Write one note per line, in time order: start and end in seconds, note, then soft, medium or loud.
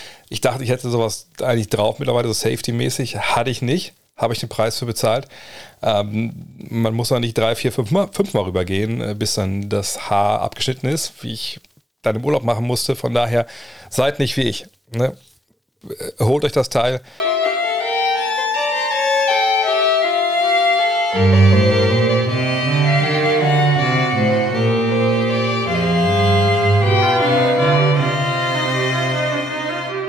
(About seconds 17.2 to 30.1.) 17.20 17.45 E5 medium
17.25 17.32 F4 medium
17.43 17.52 G4 medium
17.43 17.81 F5 medium
17.64 17.81 A4 medium
17.80 18.36 A#4 medium
17.80 18.17 G5 medium
18.17 18.55 A5 medium
18.37 18.44 C5 medium
18.54 18.73 D5 medium
18.54 18.92 A#5 medium
18.74 18.91 C5 medium
18.91 19.32 C#5 medium
18.91 19.30 A5 medium
19.28 19.68 A4 medium
19.28 19.64 G5 medium
19.65 20.05 G4 medium
19.65 20.04 E5 medium
20.02 20.41 F4 medium
20.02 21.14 F5 medium
20.41 20.80 G4 medium
20.78 21.17 A4 medium
21.14 21.53 G2 medium
21.14 22.28 G4 medium
21.14 21.34 A#4 medium
21.33 21.53 D5 medium
21.52 21.91 A2 medium
21.52 21.72 C5 medium
21.71 21.91 A#4 medium
21.90 22.27 A#2 medium
21.90 22.09 C5 medium
22.09 22.17 D5 medium
22.28 22.65 C3 medium
22.28 23.38 G4 medium
22.28 22.84 D#5 medium
22.66 23.02 D3 medium
22.85 23.05 F5 medium
23.03 23.42 D#3 medium
23.03 23.22 G5 medium
23.23 23.40 F5 medium
23.41 23.78 D3 medium
23.41 24.56 F#4 medium
23.41 23.77 F#5 medium
23.78 24.15 C3 medium
23.78 24.15 D5 medium
24.16 24.53 A2 medium
24.16 24.53 C5 medium
24.54 25.65 A#2 medium
24.54 25.67 G4 medium
24.54 24.93 A#4 medium
24.91 25.31 C5 medium
25.30 25.67 D5 medium
25.66 26.07 F2 medium
25.66 26.83 G#4 medium
25.66 26.83 C5 medium
25.66 25.76 F5 medium
25.74 25.83 D#5 medium
25.82 26.82 F5 medium
26.06 26.46 G2 medium
26.44 26.82 G#2 medium
26.82 27.20 B2 medium
26.82 27.03 G4 medium
26.82 27.96 B4 medium
26.82 27.20 G5 medium
27.02 27.22 F4 medium
27.20 27.59 C3 medium
27.20 27.40 D4 medium
27.20 27.58 F5 medium
27.38 27.57 D#4 medium
27.58 28.01 D3 medium
27.58 27.77 F4 medium
27.58 27.97 D5 medium
27.78 27.85 G4 medium
27.97 29.91 C3 medium
27.97 28.56 F4 medium
27.97 29.86 C5 medium
27.97 29.86 D#5 medium
28.54 28.73 D#4 medium
28.74 28.92 G4 medium
28.92 29.11 F4 medium
29.12 29.30 D#4 medium
29.31 29.39 D4 medium
29.51 29.71 D#4 medium
29.69 29.88 F4 medium
29.88 30.08 G4 medium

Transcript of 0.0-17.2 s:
Ich dachte, ich hätte sowas eigentlich drauf mittlerweile, so Safety-mäßig. Hatte ich nicht. Habe ich den Preis für bezahlt. Ähm, man muss auch nicht drei, vier, fünf Mal, fünf Mal rübergehen, äh, bis dann das Haar abgeschnitten ist, wie ich dann im Urlaub machen musste. Von daher seid nicht wie ich. Ne? Äh, Holt euch das Teil,